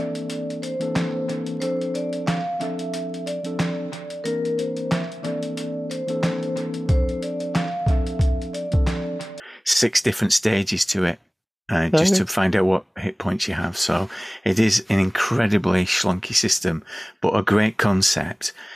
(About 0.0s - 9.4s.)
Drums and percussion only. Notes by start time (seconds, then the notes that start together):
0.15 closed hi-hat
0.30 closed hi-hat
0.50 closed hi-hat
0.63 closed hi-hat
0.81 closed hi-hat
0.96 snare, clap, closed hi-hat
1.29 closed hi-hat
1.46 closed hi-hat
1.62 closed hi-hat
1.81 closed hi-hat
1.95 closed hi-hat
2.13 closed hi-hat
2.28 snare, clap, closed hi-hat
2.61 closed hi-hat
2.79 closed hi-hat
2.94 closed hi-hat
3.14 closed hi-hat
3.27 closed hi-hat
3.45 closed hi-hat
3.60 snare, clap, closed hi-hat
3.93 closed hi-hat
4.10 closed hi-hat
4.25 closed hi-hat
4.45 closed hi-hat
4.59 closed hi-hat
4.77 closed hi-hat
4.92 snare, clap, closed hi-hat
5.12 closed hi-hat
5.25 closed hi-hat
5.43 closed hi-hat
5.57 closed hi-hat
5.91 closed hi-hat
6.08 closed hi-hat
6.23 snare, clap, closed hi-hat
6.43 closed hi-hat
6.57 closed hi-hat
6.74 closed hi-hat
6.89 kick, closed hi-hat
7.09 closed hi-hat
7.23 closed hi-hat
7.40 closed hi-hat
7.55 snare, clap, closed hi-hat
7.86 kick, closed hi-hat
8.06 closed hi-hat
8.19 kick, closed hi-hat
8.42 closed hi-hat
8.54 closed hi-hat
8.72 kick, closed hi-hat
8.87 snare, clap, closed hi-hat
9.21 closed hi-hat